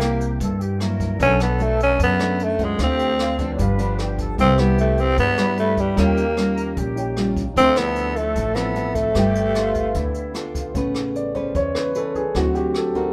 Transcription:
Already playing: upright bass C2, nylon-string guitar C3, tenor saxophone A#3, grand piano E4 A#4 C5 F#5, flute section G4
0.00 nylon-string guitar A#3 E4, cross-stick, closed hi-hat
0.21 closed hi-hat
0.40 upright bass G2, nylon-string guitar G2, flute section A4, kick, closed hi-hat
0.60 flute section G4, closed hi-hat
0.79 nylon-string guitar F#3 A#3 E4, flute section A#4, cross-stick, closed hi-hat
1.00 kick, closed hi-hat
1.16 upright bass B1, nylon-string guitar B2 F#3 A3, grand piano D4 A4, flute section A4, kick, closed hi-hat
1.20 tenor saxophone C#4, nylon-string guitar D4, grand piano B4 F#5
1.40 tenor saxophone B3, cross-stick, closed hi-hat
1.59 nylon-string guitar F#3 A3 D4, tenor saxophone A3, closed hi-hat
1.80 tenor saxophone C#4, closed hi-hat
1.99 upright bass F#2, nylon-string guitar F#2, tenor saxophone B3, kick, closed hi-hat
2.19 nylon-string guitar F#3 A3 D4, cross-stick, closed hi-hat
2.39 closed hi-hat
2.43 tenor saxophone A3
2.57 nylon-string guitar A3 C4 F4, grand piano D4 A4 B4 F#5, kick, closed hi-hat
2.64 tenor saxophone G#3
2.76 upright bass D2, nylon-string guitar D3, grand piano D4 A4 C5, flute section G4, kick, cross-stick, closed hi-hat
2.82 tenor saxophone C4, grand piano F5
2.99 closed hi-hat
3.18 flute section F4, cross-stick, closed hi-hat
3.38 nylon-string guitar F3 B3 D4, flute section A4, kick, closed hi-hat
3.51 flute section C#5
3.55 upright bass G1, nylon-string guitar G2, grand piano D4 G4 B4, flute section B4, kick, closed hi-hat
3.62 grand piano F5
3.79 nylon-string guitar F3 B3 D4, closed hi-hat
3.99 flute section G4, cross-stick, closed hi-hat
4.18 flute section A4, kick, closed hi-hat
4.36 upright bass C2, nylon-string guitar C3 G3 B3 E4, grand piano G4 B4, flute section G4, kick, closed hi-hat
4.40 tenor saxophone C4, grand piano E5
4.58 nylon-string guitar G3 B3 E4, tenor saxophone B3, cross-stick, closed hi-hat
4.78 tenor saxophone A3, closed hi-hat
4.98 tenor saxophone C4, closed hi-hat
5.17 nylon-string guitar G2, upright bass G2, tenor saxophone B3, flute section B4, kick, closed hi-hat
5.37 nylon-string guitar G3 B3 E4, cross-stick, closed hi-hat
5.57 tenor saxophone A3, closed hi-hat
5.77 tenor saxophone G3, kick, closed hi-hat
5.95 upright bass D#2, nylon-string guitar D#3 G3 C#4 F4, grand piano D#4 G4 C#5, flute section G4, kick, cross-stick, closed hi-hat
5.99 tenor saxophone A#3, grand piano F5
6.17 closed hi-hat
6.37 nylon-string guitar G3 C#4 F4, flute section A#4, cross-stick, closed hi-hat
6.57 closed hi-hat
6.76 upright bass A#1, nylon-string guitar A#2, flute section G4, kick, closed hi-hat
6.95 grand piano D#4 G4 C#5 G5, closed hi-hat
7.17 nylon-string guitar G3 C#4 F4, cross-stick, closed hi-hat
7.37 kick, closed hi-hat
7.54 upright bass D2, nylon-string guitar D3 F3, tenor saxophone C4, grand piano D4, flute section A4, kick, closed hi-hat
7.58 nylon-string guitar C4 E4, grand piano E5 C6
7.76 nylon-string guitar F3 E4, tenor saxophone B3, cross-stick, closed hi-hat
7.96 closed hi-hat
8.16 tenor saxophone A3, closed hi-hat
8.36 upright bass A1, nylon-string guitar A2, kick, closed hi-hat
8.55 nylon-string guitar F3 C4 E4, tenor saxophone B3, cross-stick, closed hi-hat
8.75 nylon-string guitar F3 C4 E4, closed hi-hat
8.95 tenor saxophone A3, kick, closed hi-hat
9.12 upright bass G1, nylon-string guitar G3 B3 A4, grand piano G4 A4 B4, flute section G4, kick, cross-stick, closed hi-hat
9.16 nylon-string guitar F4, grand piano G5
9.35 closed hi-hat
9.54 nylon-string guitar B3 A4, flute section F4, cross-stick, closed hi-hat
9.75 kick, closed hi-hat
9.94 upright bass D2, nylon-string guitar D3, flute section E4, kick, closed hi-hat
10.14 closed hi-hat
10.34 nylon-string guitar B3 F4 A4, flute section D4, cross-stick, closed hi-hat
10.55 flute section F4, kick, closed hi-hat
10.74 upright bass A1, grand piano C#3 B3, nylon-string guitar A3 C#4 G#4 B4, kick, closed hi-hat
10.95 cross-stick, closed hi-hat
11.15 grand piano D5, closed hi-hat
11.35 nylon-string guitar C#4 G#4 B4, grand piano C5, kick, closed hi-hat
11.55 upright bass E2, nylon-string guitar E3, grand piano C#5, kick, closed hi-hat
11.75 grand piano B4, cross-stick, closed hi-hat
11.95 nylon-string guitar C#4 G#4 B4, grand piano A4, closed hi-hat
12.15 grand piano G#4, kick, closed hi-hat
12.35 upright bass D2, nylon-string guitar D3 C4 D#4 F#4, grand piano F#3 C4 F#4, kick, cross-stick, closed hi-hat
12.55 grand piano G4, closed hi-hat
12.74 grand piano A4, cross-stick, closed hi-hat
12.95 nylon-string guitar C4 D#4 F#4, grand piano A#4, kick, closed hi-hat

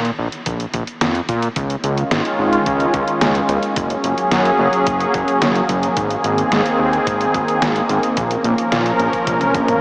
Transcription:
Already playing: analog synth bass A#2
0.05 closed hi-hat
0.19 analog synth bass A#1
0.32 closed hi-hat
0.46 analog synth bass A#1, kick, closed hi-hat
0.60 closed hi-hat
0.74 analog synth bass A#1, kick, closed hi-hat
0.87 closed hi-hat
1.01 analog synth bass F2, snare, closed hi-hat
1.15 closed hi-hat
1.29 analog synth bass A#2, kick, closed hi-hat
1.42 closed hi-hat
1.56 analog synth bass C#2, analog synth pad D#3 G#3 C#4 F4, kick, closed hi-hat
1.70 closed hi-hat
1.84 analog synth bass C#2, closed hi-hat
1.98 closed hi-hat
2.11 analog synth bass G#1, snare, closed hi-hat
2.25 closed hi-hat
2.39 analog synth bass G#1
2.53 closed hi-hat
2.66 analog synth bass C#2, kick, closed hi-hat
2.80 closed hi-hat
2.94 analog synth bass C#2, kick, closed hi-hat
3.08 closed hi-hat
3.21 analog synth bass C#2, snare, closed hi-hat
3.35 closed hi-hat
3.49 analog synth bass C#2, closed hi-hat
3.63 closed hi-hat
3.76 analog synth bass F#1, analog synth pad F#3 A#3 C#4 G#4, kick, closed hi-hat
3.90 closed hi-hat
4.04 analog synth bass F#1, closed hi-hat
4.18 closed hi-hat
4.31 analog synth bass F#2, snare, closed hi-hat
4.45 closed hi-hat
4.59 analog synth bass F#1
4.73 closed hi-hat
4.87 analog synth bass F#1, kick, closed hi-hat
5.00 closed hi-hat
5.14 analog synth bass F#1, kick, closed hi-hat
5.28 closed hi-hat
5.42 analog synth bass F#1, snare, closed hi-hat
5.55 closed hi-hat
5.69 analog synth bass F#1, kick, closed hi-hat
5.83 closed hi-hat
5.97 analog synth bass G#1, analog synth pad D#3 C4 G#4, kick, closed hi-hat
6.10 closed hi-hat
6.24 analog synth bass G#1, closed hi-hat
6.38 closed hi-hat
6.52 analog synth bass G#2, snare, closed hi-hat
6.66 closed hi-hat
6.79 analog synth bass D#2
6.93 closed hi-hat
7.07 analog synth bass G#1, kick, closed hi-hat
7.21 closed hi-hat
7.34 analog synth bass G#1, kick, closed hi-hat
7.48 closed hi-hat
7.62 analog synth bass G#1, snare, closed hi-hat
7.76 closed hi-hat
7.89 analog synth bass G#1, closed hi-hat
8.03 closed hi-hat
8.17 analog synth bass A#1, analog synth pad F3 C#4 A#4, kick, closed hi-hat
8.31 closed hi-hat
8.44 analog synth bass A#1, closed hi-hat
8.58 closed hi-hat
8.72 analog synth bass A#2, snare, closed hi-hat
8.86 closed hi-hat
8.99 analog synth bass A#1, closed hi-hat
9.13 kick, closed hi-hat
9.27 analog synth bass A#1, kick, closed hi-hat, high tom
9.41 closed hi-hat, high tom
9.54 analog synth bass A#1, kick, closed hi-hat
9.68 closed hi-hat, mid tom

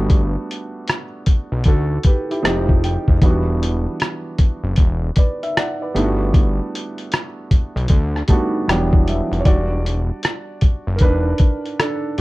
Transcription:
Already playing: analog synth bass G1, felt piano G3 A3 B3 D4 F#4
0.10 kick, closed hi-hat
0.51 closed hi-hat
0.88 cross-stick, closed hi-hat
1.26 kick, closed hi-hat
1.52 analog synth bass B1
1.64 analog synth bass D2, kick, closed hi-hat
1.68 felt piano F#4 A4
2.03 felt piano G4 B4, kick, closed hi-hat
2.31 felt piano E4 G4, closed hi-hat
2.42 analog synth bass F1, felt piano F3 G#3 C4 D#4 G4 D#5, cross-stick, closed hi-hat
2.69 kick
2.84 felt piano G5, closed hi-hat
3.08 analog synth bass F1, kick
3.21 analog synth bass E1, felt piano E3 F#3 B3 D4 F#4, kick, closed hi-hat
3.28 felt piano G3
3.63 closed hi-hat
4.00 cross-stick, closed hi-hat
4.38 kick, closed hi-hat
4.64 analog synth bass F#1
4.76 analog synth bass E1, kick, closed hi-hat
5.16 felt piano B4 D5, kick, closed hi-hat
5.43 felt piano E5, closed hi-hat
5.57 felt piano D5 F#5, cross-stick, closed hi-hat
5.82 felt piano B4 D5
5.94 analog synth bass G1, felt piano G3 A3 B3 D4 E4, closed hi-hat
6.05 felt piano F#4
6.34 kick, closed hi-hat
6.75 closed hi-hat
6.98 closed hi-hat
7.12 cross-stick, closed hi-hat
7.51 kick, closed hi-hat
7.76 analog synth bass B1, closed hi-hat
7.88 analog synth bass D2, kick, closed hi-hat
8.16 cross-stick
8.28 felt piano G3 A3 B3 D4 A5, kick, closed hi-hat
8.32 felt piano F#4
8.68 analog synth bass E1, felt piano E3 F#3 G3 B3 D4 G5, cross-stick, closed hi-hat
8.93 kick
9.08 felt piano E5, closed hi-hat
9.31 analog synth bass F1, closed hi-hat
9.40 felt piano C#5
9.45 analog synth bass E1, felt piano G3 D4 F#4 D5, kick, closed hi-hat
9.86 closed hi-hat
10.23 cross-stick, closed hi-hat
10.61 kick, closed hi-hat
10.87 analog synth bass F#1
10.96 felt piano A#4, closed hi-hat
11.01 analog synth bass E1, felt piano D4 B4, kick
11.38 kick, closed hi-hat
11.66 closed hi-hat
11.80 felt piano D4 A4, cross-stick, closed hi-hat

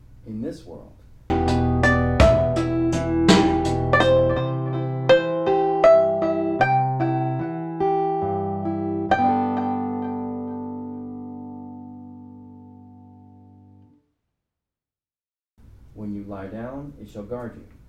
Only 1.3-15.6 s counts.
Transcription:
Already playing: upright bass E1, steel-string acoustic guitar E2 E3 B3 G4, five-string banjo B4
1.46 steel-string acoustic guitar B2, closed hi-hat
1.83 steel-string acoustic guitar B3, five-string banjo D5, closed hi-hat
2.20 upright bass E1, five-string banjo E5, kick, closed hi-hat
2.56 steel-string acoustic guitar E4, closed hi-hat
2.92 steel-string acoustic guitar E3, closed hi-hat
3.28 steel-string acoustic guitar G4, snare, closed hi-hat
3.64 steel-string acoustic guitar B2, closed hi-hat
3.93 five-string banjo D5
4.00 steel-string acoustic guitar E4, five-string banjo C5, closed hi-hat
4.36 steel-string acoustic guitar C3
4.74 steel-string acoustic guitar E4
5.09 steel-string acoustic guitar E3, five-string banjo C5
5.47 steel-string acoustic guitar G4
5.83 steel-string acoustic guitar G2, five-string banjo E5
6.22 steel-string acoustic guitar E4
6.59 steel-string acoustic guitar C3, five-string banjo G5
7.00 steel-string acoustic guitar E4
7.39 steel-string acoustic guitar E3
7.80 steel-string acoustic guitar G4
8.22 steel-string acoustic guitar G2
8.65 steel-string acoustic guitar E4
9.09 steel-string acoustic guitar G2, five-string banjo G5
9.14 steel-string acoustic guitar D3
9.19 steel-string acoustic guitar B3
9.24 steel-string acoustic guitar D4
9.29 steel-string acoustic guitar A4

